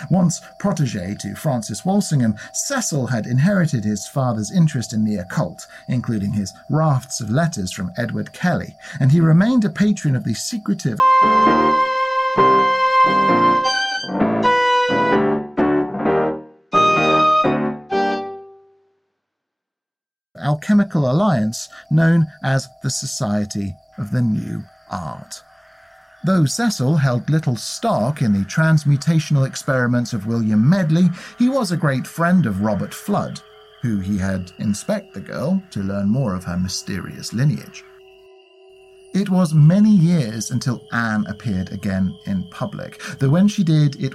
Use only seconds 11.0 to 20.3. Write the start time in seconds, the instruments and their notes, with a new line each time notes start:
Already playing: bandoneon C5, violin C6
11.22 double bass D2, grand piano D2 D3 G3 A3 D4 A4
11.46 double bass D#2, grand piano D#2 D#3 F3 A#3 D#4 G4
12.36 double bass C2, grand piano C2 C3 D#3 G3 C4 G4, bandoneon C5, violin C6
13.05 double bass G1, grand piano G1 G2 D#3 G3 C4 G4
13.28 grand piano A#1 A#2 D3 A#3 C4 F4, double bass A#1
13.64 bandoneon G5, violin G6
13.98 double bass G1
14.03 grand piano F#1
14.09 grand piano G1
14.14 grand piano G#1
14.19 grand piano A1 A2 C#3 G3 A3 E4, double bass A1
14.43 bandoneon B4, violin B5
14.90 grand piano E1 E2 C#3 G3 A3 E4, double bass E1
15.11 double bass D2, grand piano D2 D3 G3 A3 G4
15.57 double bass D2, grand piano D2 D3 F#3 A3 F#4
15.82 double bass C#2
15.88 grand piano C2
15.94 grand piano C#2
15.99 grand piano D2
16.05 double bass D#2, grand piano D#2 D#3 G3 A#3 G4
16.73 grand piano A#1 A#2 D#3 G3 A#3 G4, double bass A#1, bandoneon D#5, violin D#6
16.96 grand piano D#2 D#3 G3 A#3 G4, double bass D#2
17.44 grand piano D2 D3 A3 C4 F#4, double bass D2
17.91 double bass G1, grand piano G2 A#3 D4 G4, violin G4, bandoneon G5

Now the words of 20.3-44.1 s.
alchemical alliance known as the Society of the New Art. Though Cecil held little stock in the transmutational experiments of William Medley, he was a great friend of Robert Fludd, who he had inspect the girl to learn more of her mysterious lineage. It was many years until Anne appeared again in public, though when she did, it